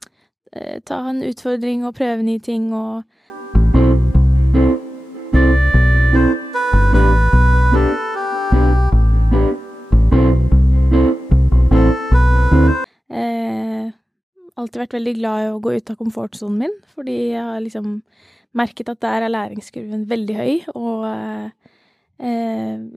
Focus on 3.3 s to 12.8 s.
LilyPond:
<<
  \new Staff \with { instrumentName = "Melodica" } { \time 4/4 \key a \dorian \tempo 4 = 75 r2 r8 d''4 c''8 | b'8 b'4 a'8 g'4 r4 | r2 r8 a'8 \tuplet 3/2 { b'4 c''8 } | }
  \new Staff \with { instrumentName = "Clean electric guitar" } { \time 4/4 \key a \dorian r8 <c' e' a' c''>8 r8 <c' e' a' c''>8 r8 <c' e' a' c''>8 r8 <c' e' a' c''>8 | r8 <b d' g' b'>8 r8 <b d' g' b'>8 r8 <b d' g' b'>8 r8 <b d' g' b'>8 | r8 <c' e' a' c''>8 r8 <c' e' a' c''>8 r8 <c' e' a' c''>8 r8 <c' e' a' c''>8 | }
  \new Staff \with { instrumentName = "Fingered electric bass" } { \clef bass \time 4/4 \key a \dorian r16 a,,16 b,,8 c,8. r8. c,8 b,,8. r16 | r16 g,,16 a,,8 b,,8. r8. b,,8 a,,8. r16 | r16 a,,16 b,,8 c,8. r16 c,16 b,,16 a,,16 r16 b,,8 d,16 r16 | }
>>